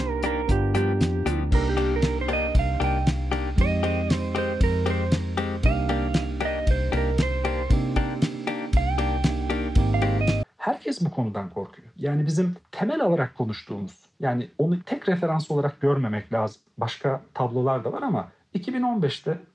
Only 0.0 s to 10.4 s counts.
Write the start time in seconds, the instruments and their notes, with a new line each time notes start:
Already playing: fingered electric bass C2, tine electric piano A#3 D4 D#4 G4, electric slide guitar C5
0.11 electric slide guitar A#4
0.23 clean electric guitar D#3 A#3 D4 G4, electric slide guitar A#4, closed hi-hat
0.48 fingered electric bass G1, tine electric piano B3 D4 F4 G4, electric slide guitar G4, kick, closed hi-hat
0.75 fingered electric bass G2, clean electric guitar F3 B3 D4 G4, electric slide guitar G4, closed hi-hat
1.00 fingered electric bass F2, snare, closed hi-hat
1.26 fingered electric bass D2, clean electric guitar F3 B3 D4 G4, closed hi-hat
1.51 fingered electric bass C2, tine electric piano A#3 D4 D#4 G4, electric slide guitar A#4, kick, crash
1.69 electric slide guitar G4
1.77 clean electric guitar D#3 A#3 D4 G4, ride
1.96 electric slide guitar A#4
2.02 snare, ride
2.21 electric slide guitar C5
2.28 clean electric guitar D#3 A#3 D4 G4, ride
2.33 electric slide guitar D#5
2.55 fingered electric bass C2, kick, ride
2.59 electric slide guitar F5
2.80 fingered electric bass C2, clean electric guitar D#3 A#3 D4 G4, electric slide guitar G5, ride
3.07 snare, ride
3.32 clean electric guitar D#3 A#3 D4 G4, ride
3.56 fingered electric bass F2, tine electric piano G#3 C4 D#4 G4, kick, ride
3.61 electric slide guitar D#5
3.83 clean electric guitar D#3 G#3 C4 G4, ride
4.10 electric slide guitar C5, snare, ride
4.35 clean electric guitar D#3 G#3 C4 G4, electric slide guitar C5, ride
4.61 fingered electric bass F2, electric slide guitar A#4, kick, ride
4.86 clean electric guitar D#3 G#3 C4 G4, ride
4.90 electric slide guitar C5
5.12 snare, ride
5.37 clean electric guitar D#3 G#3 C4 G4, ride
5.63 fingered electric bass C2, tine electric piano A#3 D4 D#4 G4, electric slide guitar F5, kick, ride
5.89 clean electric guitar D#3 A#3 D4 G4, ride
6.14 snare, ride
6.40 clean electric guitar D#3 A#3 D4 G4, ride
6.45 electric slide guitar D#5
6.67 fingered electric bass C2, electric slide guitar C5, kick, ride
6.92 fingered electric bass C2, clean electric guitar D#3 A#3 D4 G4, ride
6.97 electric slide guitar A#4
7.18 snare, ride
7.23 electric slide guitar C5
7.45 clean electric guitar D#3 A#3 D4 G4, ride
7.70 fingered electric bass C3, tine electric piano A#3 D4 D#4 G4, kick, ride
7.96 clean electric guitar D#3 A#3 D4 G4, kick, ride
8.22 snare, ride
8.47 clean electric guitar D#3 A#3 D4 G4, ride
8.73 fingered electric bass C2, electric slide guitar F5, kick, ride
8.91 electric slide guitar G5
8.98 clean electric guitar D#3 A#3 D4 G4, ride
9.24 tine electric piano A#3 D4 D#4 G4, snare, ride
9.50 clean electric guitar D#3 A#3 D4 G4, ride
9.75 fingered electric bass G#1, tine electric piano A#3 C4 D#4 G4, kick, ride
9.94 electric slide guitar F5
10.02 clean electric guitar D#3 G#3 C4 G4, ride
10.21 electric slide guitar D#5
10.27 snare, ride